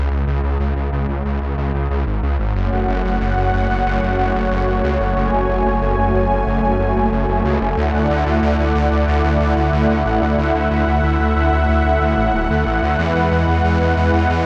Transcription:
0.11 0.25 C#2 medium
0.27 0.41 C#2 medium
0.44 0.58 C#2 medium
0.60 0.74 C#2 loud
0.76 0.90 C#2 medium
0.92 1.07 C#2 medium
1.09 1.23 C#2 medium
1.25 1.39 C#2 loud
1.42 1.56 C#2 medium
1.58 1.72 C#2 medium
1.74 1.88 C#2 medium
1.90 2.05 C#2 loud
2.07 2.21 G#1 medium
2.23 2.37 C#2 medium
2.39 2.53 G#1 medium
2.55 2.70 F#1 loud
2.55 12.95 A3 medium
2.55 7.73 F#4 medium
2.55 7.73 C#5 medium
2.55 5.14 F#5 medium
2.72 2.86 F#1 medium
2.88 3.02 F#1 loud
3.05 3.19 F#1 medium
3.21 3.35 F#1 loud
3.37 3.51 F#1 medium
3.53 3.68 F#1 loud
3.70 3.84 F#1 medium
3.86 4.00 F#1 loud
4.02 4.16 F#1 medium
4.19 4.33 F#1 medium
4.35 4.49 F#1 medium
4.51 4.65 F#1 loud
4.68 4.82 F#1 medium
4.84 4.98 C#2 medium
5.00 5.14 F#1 medium
5.16 5.31 F#1 loud
5.16 7.75 G#5 medium
5.33 5.47 F#1 medium
5.49 5.63 F#1 medium
5.65 5.79 F#1 medium
5.82 5.96 F#1 loud
5.98 6.12 F#1 medium
6.14 6.29 F#1 medium
6.31 6.45 F#1 medium
6.47 6.61 F#1 loud
6.63 6.77 F#1 medium
6.80 6.94 F#1 medium
6.96 7.10 F#1 medium
7.12 7.26 F#1 loud
7.29 7.43 F#1 medium
7.45 7.59 C#2 medium
7.61 7.75 F#1 medium
7.77 7.92 D2 loud
7.77 12.95 E4 medium
7.77 10.36 D5 medium
7.77 14.45 F#5 medium
7.94 8.08 D2 medium
8.10 8.24 D2 medium
8.26 8.40 D2 medium
8.43 8.57 D2 loud
8.59 8.73 D2 medium
8.75 8.89 D2 loud
8.91 9.06 D2 medium
9.08 9.22 D2 loud
9.24 9.38 D2 medium
9.40 9.54 D2 medium
9.57 9.71 D2 medium
9.73 9.87 D2 loud
9.89 10.03 D2 medium
10.06 10.20 A1 medium
10.22 10.36 D2 medium
10.38 10.52 D2 loud
10.38 12.96 E5 medium
10.54 10.69 D2 medium
10.71 10.85 D2 medium
10.87 11.01 D2 medium
11.03 11.18 D2 loud
11.20 11.34 D2 medium
11.36 11.50 D2 medium
11.52 11.67 D2 medium
11.69 11.83 D2 loud
11.85 11.99 D2 medium
12.01 12.15 D2 medium
12.17 12.32 A1 medium
12.34 12.48 D1 loud
12.50 12.64 D2 medium
12.66 12.81 A1 medium
12.83 12.97 D2 medium
12.99 13.13 E2 loud
12.99 14.45 G#3 medium
12.99 14.45 E4 medium
12.99 14.45 B4 medium
13.15 13.29 E2 medium
13.31 13.46 E2 loud
13.48 13.62 E2 medium
13.64 13.78 E2 loud
13.81 13.95 E2 medium
13.97 14.11 E2 loud
14.13 14.27 E2 medium
14.30 14.44 E2 loud

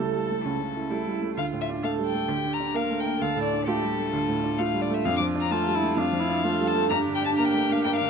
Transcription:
0.00 0.42 C#2 soft
0.00 0.61 C#3 soft
0.00 0.33 G3 medium
0.00 0.23 A3 soft
0.00 0.77 E4 soft
0.00 0.45 A4 medium
0.00 1.12 A4 medium
0.15 0.30 G3 soft
0.30 0.54 A3 soft
0.44 1.35 C#2 soft
0.44 0.92 C#4 soft
0.61 0.85 C#3 soft
0.77 1.00 E4 soft
0.90 1.25 G3 soft
0.90 1.16 A3 soft
0.90 1.36 E4 medium
1.07 1.22 G3 soft
1.22 1.37 A3 soft
1.36 2.27 D2 soft
1.36 1.84 F4 medium
1.36 1.46 F5 medium
1.53 1.78 A2 soft
1.61 1.69 E5 medium
1.69 1.93 D4 soft
1.83 2.08 A3 soft
1.83 2.18 A3 medium
1.83 2.30 A4 medium
1.83 1.92 F5 medium
1.99 2.14 G3 soft
2.07 2.55 G5 medium
2.14 2.29 A3 soft
2.28 3.18 D2 medium
2.28 2.76 G4 medium
2.44 2.69 D3 soft
2.54 2.78 A#5 medium
2.60 2.85 D4 soft
2.74 2.99 A#3 soft
2.74 3.09 A#3 medium
2.74 3.20 A#4 medium
2.74 3.02 F5 medium
2.90 3.06 A3 soft
3.00 3.23 G5 medium
3.06 3.22 A#3 soft
3.21 4.10 D2 medium
3.21 3.65 A4 medium
3.21 3.43 F5 medium
3.36 3.61 A2 soft
3.44 3.67 D5 medium
3.52 3.76 D4 soft
3.66 3.92 A3 soft
3.66 4.02 F4 medium
3.66 4.12 G4 medium
3.66 4.60 A4 medium
3.83 3.98 G3 soft
3.98 4.23 A3 soft
4.13 5.03 D2 medium
4.13 6.40 F4 medium
4.29 4.53 A2 soft
4.44 4.69 D4 soft
4.58 4.84 A3 soft
4.58 4.94 F4 medium
4.58 4.83 F5 medium
4.74 4.90 G3 soft
4.82 4.96 D5 medium
4.90 5.05 A3 soft
4.94 5.07 E5 medium
5.05 5.95 F2 medium
5.05 5.53 D4 medium
5.05 5.17 F5 loud
5.17 5.45 F3 soft
5.17 5.25 D6 medium
5.35 5.61 D4 medium
5.40 5.53 A#5 medium
5.51 5.76 A3 medium
5.51 5.77 F4 medium
5.51 5.97 A5 medium
5.67 5.83 G3 soft
5.75 5.99 E4 medium
5.83 6.07 A3 soft
5.97 6.87 F2 medium
5.97 6.22 D4 medium
5.97 6.69 F5 medium
6.13 6.38 F3 soft
6.20 6.45 E4 medium
6.29 6.53 D4 soft
6.44 6.69 A3 soft
6.44 6.90 F4 medium
6.44 6.93 A4 medium
6.60 6.75 G3 soft
6.68 6.89 A5 medium
6.75 6.91 A3 medium
6.90 7.82 G2 medium
6.90 7.37 D4 medium
6.90 7.86 G4 medium
6.90 6.98 A#5 medium
7.07 7.32 D3 soft
7.15 7.25 G5 medium
7.23 7.48 D4 soft
7.23 7.30 A5 medium
7.37 7.63 A#3 medium
7.37 8.10 D4 medium
7.37 7.48 A#5 medium
7.48 7.74 G5 medium
7.54 7.70 A3 soft
7.70 7.95 A#3 soft
7.70 7.84 F5 medium
7.84 8.10 G2 medium
7.84 8.10 A#4 medium
7.84 7.96 G5 loud
7.97 8.10 F5 medium
8.01 8.10 D3 medium

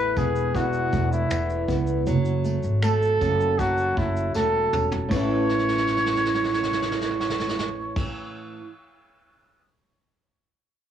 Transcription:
0.00 0.13 A1 medium
0.00 0.54 E2 medium
0.00 1.31 E3 medium
0.00 0.93 A3 medium
0.00 0.19 B4 loud
0.17 0.89 E1 medium
0.17 1.67 B3 medium
0.17 0.57 G#4 medium
0.17 kick medium
0.17 tambourine soft
0.36 shaker medium
0.55 2.15 E2 medium
0.55 1.12 F#4 medium
0.55 kick medium
0.55 tambourine soft
0.55 shaker medium
0.73 shaker soft
0.92 1.28 E1 medium
0.92 2.44 A3 medium
0.92 kick medium
0.92 tambourine soft
0.92 shaker soft
1.12 1.65 E4 medium
1.12 shaker soft
1.31 1.66 E1 medium
1.31 2.07 E3 medium
1.31 finger snap loud
1.31 tambourine medium
1.31 shaker medium
1.50 shaker soft
1.69 2.08 C#2 medium
1.69 2.14 B3 medium
1.69 kick medium
1.69 tambourine soft
1.69 shaker soft
1.87 shaker medium
2.07 2.60 F#1 medium
2.07 3.57 F#3 medium
2.07 tambourine soft
2.07 shaker medium
2.25 shaker soft
2.44 2.82 A3 medium
2.44 tambourine medium
2.44 shaker soft
2.63 3.17 G#1 medium
2.63 shaker medium
2.82 3.96 A3 medium
2.82 3.60 A4 loud
2.82 finger snap loud
2.82 tambourine medium
2.82 shaker medium
3.02 shaker soft
3.21 3.93 F#1 medium
3.21 4.73 C#4 medium
3.21 kick medium
3.21 tambourine soft
3.21 shaker soft
3.40 shaker soft
3.59 5.11 F#3 medium
3.59 3.99 F#4 medium
3.59 kick medium
3.59 tambourine soft
3.59 shaker medium
3.77 shaker soft
3.97 4.32 F#1 medium
3.97 4.35 A3 medium
3.97 4.35 E4 medium
3.97 kick medium
4.16 shaker soft
4.34 4.70 E1 medium
4.34 5.13 A3 medium
4.34 4.88 A4 medium
4.34 snare soft
4.34 tambourine medium
4.73 5.08 E1 medium
4.73 5.14 C#4 soft
4.73 mid tom medium
4.73 tambourine soft
4.92 floor tom medium
5.09 8.07 A1 medium
5.09 8.59 A2 medium
5.09 8.61 E3 medium
5.09 8.08 C#5 medium
5.09 kick loud
5.09 crash medium
5.09 tambourine medium
5.13 8.63 A3 medium
5.13 8.64 C#4 medium
5.13 8.64 E4 medium
5.49 snare soft
5.59 snare soft
5.68 snare soft
5.78 snare soft
5.87 snare medium
5.97 snare medium
6.06 snare medium
6.16 snare medium
6.25 snare medium
6.35 snare medium
6.44 snare medium
6.54 snare medium
6.63 snare medium
6.73 snare medium
6.82 snare medium
6.92 snare medium
7.01 snare medium
7.10 snare medium
7.20 snare medium
7.30 snare medium
7.39 snare medium
7.49 snare medium
7.58 snare medium
7.96 kick loud
7.96 crash loud

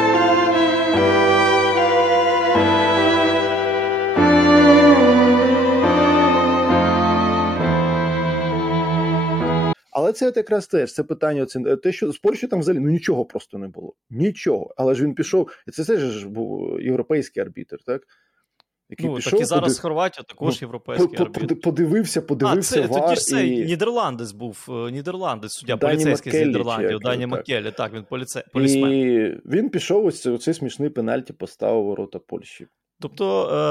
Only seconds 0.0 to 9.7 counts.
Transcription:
0.00 0.97 A2 medium
0.00 0.97 C4 medium
0.00 0.94 E4 soft
0.00 0.15 A4 loud
0.00 0.97 A4 soft
0.00 0.91 C5 medium
0.00 0.95 C5 medium
0.00 0.16 A5 medium
0.13 0.56 F4 loud
0.13 0.54 F5 medium
0.54 0.97 E4 medium
0.54 0.98 E5 medium
0.93 2.51 G2 medium
0.93 2.51 B3 soft
0.93 2.51 E4 medium
0.93 1.74 G4 loud
0.93 4.13 B4 medium
0.93 2.52 B4 soft
0.93 1.35 B4 medium
0.93 1.78 G5 medium
1.35 2.58 B4 medium
1.75 2.57 F4 medium
1.75 2.56 F5 medium
2.55 4.13 G2 medium
2.55 4.13 B3 medium
2.55 4.13 E4 medium
2.55 3.77 E4 loud
2.55 2.99 A4 medium
2.55 4.14 B4 medium
2.55 3.76 E5 medium
2.97 3.36 G4 medium
3.37 4.19 G4 medium
4.16 5.79 F2 medium
4.16 5.80 D4 soft
4.16 5.01 D4 loud
4.16 5.80 F4 medium
4.16 5.80 A4 medium
4.16 4.56 A4 medium
4.16 5.01 D5 medium
4.16 5.80 D5 medium
4.57 5.85 B4 medium
4.99 5.43 B3 loud
4.99 5.43 B4 medium
5.41 5.84 C4 medium
5.41 5.86 C5 medium
5.82 6.67 F2 medium
5.82 6.28 D4 medium
5.82 6.68 D#4 soft
5.82 6.68 F4 soft
5.82 6.72 A4 medium
5.82 6.68 C5 medium
5.82 6.29 D5 medium
5.82 6.69 D#5 medium
6.27 6.73 C4 medium
6.27 6.73 C5 medium
6.69 7.57 F2 medium
6.69 7.60 A3 medium
6.69 7.57 D#4 medium
6.69 7.57 F4 soft
6.69 7.17 F4 medium
6.69 7.60 A4 medium
6.69 7.58 C5 medium
6.69 7.59 D#5 medium
7.16 7.64 D4 medium
7.60 9.37 E2 soft
7.60 9.73 E3 medium
7.60 9.38 E4 soft
7.60 9.73 E4 medium
7.60 8.43 E4 medium
7.60 9.38 A4 soft
7.60 8.53 C5 medium
7.60 9.38 C5 soft
8.51 9.38 E4 medium
8.51 9.43 A4 soft
9.40 9.73 E2 soft
9.40 9.73 E4 soft
9.40 9.73 G#4 soft
9.40 9.73 G#4 medium
9.40 9.73 B4 soft

